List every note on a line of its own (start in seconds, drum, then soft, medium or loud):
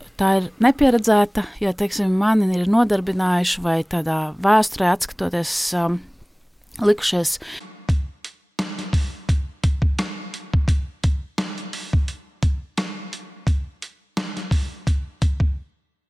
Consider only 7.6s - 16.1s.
7.89 kick loud
7.89 closed hi-hat medium
8.25 closed hi-hat medium
8.59 cross-stick medium
8.59 snare loud
8.59 closed hi-hat medium
8.78 snare soft
8.78 closed hi-hat soft
8.93 kick medium
8.93 open hi-hat medium
9.29 kick loud
9.29 closed hi-hat medium
9.64 kick loud
9.64 closed hi-hat medium
9.82 kick loud
9.99 cross-stick loud
9.99 snare loud
9.99 closed hi-hat medium
10.34 closed hi-hat medium
10.54 kick medium
10.68 kick loud
10.68 closed hi-hat medium
11.04 kick loud
11.04 closed hi-hat medium
11.38 cross-stick loud
11.38 snare loud
11.38 closed hi-hat medium
11.58 closed hi-hat soft
11.73 open hi-hat medium
11.93 kick medium
12.08 closed hi-hat medium
12.43 kick medium
12.43 closed hi-hat medium
12.78 cross-stick loud
12.78 snare loud
12.78 closed hi-hat medium
13.13 closed hi-hat medium
13.47 kick loud
13.47 closed hi-hat medium
13.82 closed hi-hat medium
14.17 cross-stick medium
14.17 snare loud
14.17 closed hi-hat medium
14.37 snare soft
14.37 closed hi-hat medium
14.51 kick medium
14.51 open hi-hat medium
14.87 kick loud
14.87 closed hi-hat medium
15.22 kick loud
15.22 closed hi-hat medium
15.40 kick loud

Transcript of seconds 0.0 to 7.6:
tā ir nepieredzēta, ja, teiksim, mani ir nodarbinājuši vai tādā vēsturē atskatoties. Um, likušies